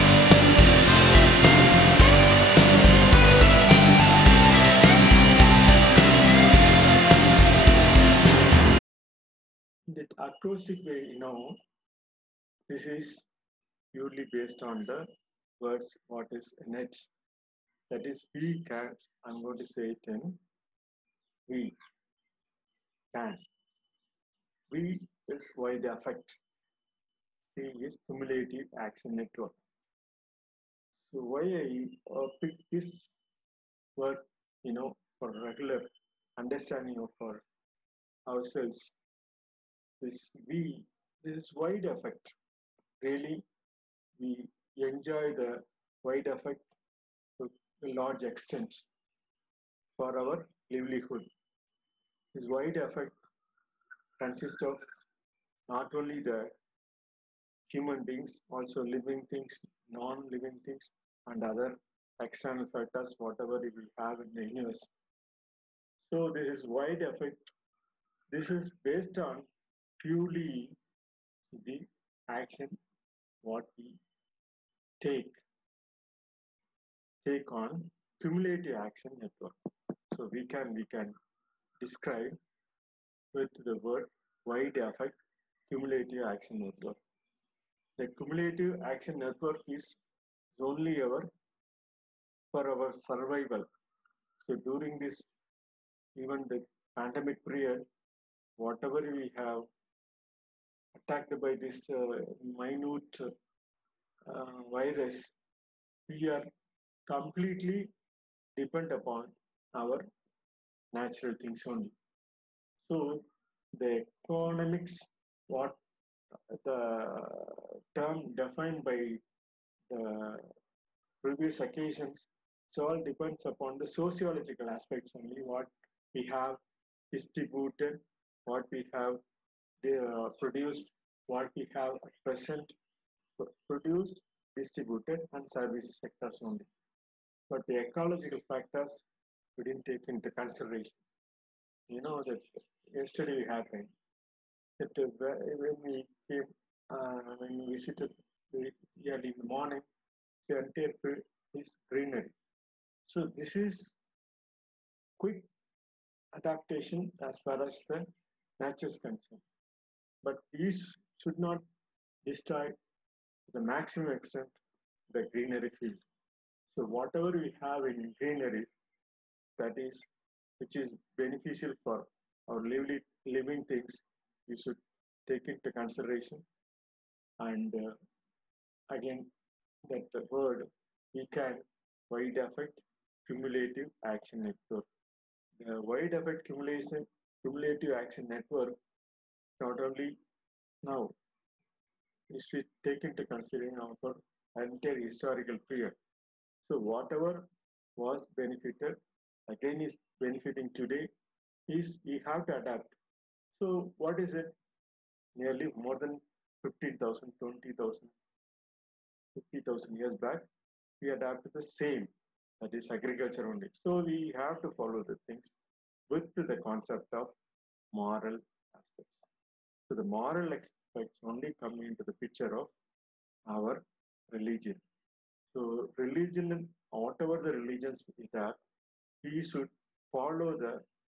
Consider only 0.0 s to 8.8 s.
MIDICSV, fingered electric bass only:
0, 0, Header, 1, 2, 480
1, 0, Start_track
1, 0, Tempo, 567108
1, 1694, Time_signature, 4, 2, 24, 8
1, 7441, End_track
2, 0, Start_track
2, 0, Title_t, "Fingered electric bass"
2, 0, Program_c, 0, 33
2, 0, Note_on_c, 0, 31, 89
2, 130, Note_off_c, 0, 31, 0
2, 256, Note_on_c, 0, 31, 89
2, 432, Note_off_c, 0, 31, 0
2, 492, Note_on_c, 0, 29, 87
2, 669, Note_off_c, 0, 29, 0
2, 740, Note_on_c, 0, 29, 91
2, 1090, Note_off_c, 0, 29, 0
2, 1209, Note_on_c, 0, 29, 98
2, 1387, Note_off_c, 0, 29, 0
2, 1453, Note_on_c, 0, 29, 89
2, 1629, Note_off_c, 0, 29, 0
2, 1690, Note_on_c, 0, 31, 92
2, 2042, Note_off_c, 0, 31, 0
2, 2177, Note_on_c, 0, 31, 88
2, 2352, Note_off_c, 0, 31, 0
2, 2409, Note_on_c, 0, 31, 88
2, 2586, Note_off_c, 0, 31, 0
2, 2649, Note_on_c, 0, 31, 93
2, 3002, Note_off_c, 0, 31, 0
2, 3137, Note_on_c, 0, 31, 97
2, 3311, Note_off_c, 0, 31, 0
2, 3380, Note_on_c, 0, 31, 90
2, 3553, Note_off_c, 0, 31, 0
2, 3613, Note_on_c, 0, 36, 102
2, 3963, Note_off_c, 0, 36, 0
2, 4099, Note_on_c, 0, 36, 93
2, 4272, Note_off_c, 0, 36, 0
2, 4327, Note_on_c, 0, 36, 90
2, 4505, Note_off_c, 0, 36, 0
2, 4571, Note_on_c, 0, 36, 94
2, 4923, Note_off_c, 0, 36, 0
2, 5050, Note_on_c, 0, 36, 94
2, 5227, Note_off_c, 0, 36, 0
2, 5287, Note_on_c, 0, 36, 91
2, 5464, Note_off_c, 0, 36, 0
2, 5531, Note_on_c, 0, 29, 101
2, 5883, Note_off_c, 0, 29, 0
2, 6024, Note_on_c, 0, 29, 92
2, 6196, Note_off_c, 0, 29, 0
2, 6248, Note_on_c, 0, 29, 90
2, 6426, Note_off_c, 0, 29, 0
2, 6493, Note_on_c, 0, 29, 92
2, 6846, Note_off_c, 0, 29, 0
2, 6968, Note_on_c, 0, 29, 93
2, 7146, Note_off_c, 0, 29, 0
2, 7211, Note_on_c, 0, 29, 88
2, 7389, Note_off_c, 0, 29, 0
2, 7441, End_track
0, 0, End_of_file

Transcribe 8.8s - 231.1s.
That acrostic way, you know, this is purely based on the words what is in it. That is we can, I'm going to say it in we can. We is why the effect is cumulative action network. So why I uh, pick this word, you know, for regular understanding of our ourselves, this we this wide effect. Really, we enjoy the wide effect to a large extent for our livelihood. This wide effect consists of not only the human beings, also living things, non-living things, and other external factors, whatever we will have in the universe. So this is wide effect. This is based on purely the action what we take take on cumulative action network. So we can we can describe with the word wide effect cumulative action network the cumulative action network is only our for our survival. So during this, even the pandemic period, whatever we have attacked by this uh, minute uh, virus, we are completely depend upon our natural things only. So the economics, what the term defined by the previous occasions, it all depends upon the sociological aspects only what we have distributed, what we have uh, produced, what we have present produced, distributed, and service sectors only. But the ecological factors we didn't take into consideration. You know that yesterday we happened that uh, when we came, uh, when we visited early in the morning, the entire field is greenery. So this is quick adaptation as far as the nature is concerned. But these should not destroy to the maximum extent the greenery field. So whatever we have in greenery, that is, which is beneficial for our living, living things, we should take into consideration. And uh, again, that the word we can wide effect cumulative action network. The wide effect cumulation cumulative action network not only now is to take into consideration our entire historical period. So whatever was benefited again is benefiting today is we have to adapt. So what is it? Nearly more than 15,000, 20,000, 50,000 years back, we adapted the same, that is agriculture only. So we have to follow the things with the concept of moral aspects. So the moral aspects only come into the picture of our religion. So religion, whatever the religions we have, we should follow the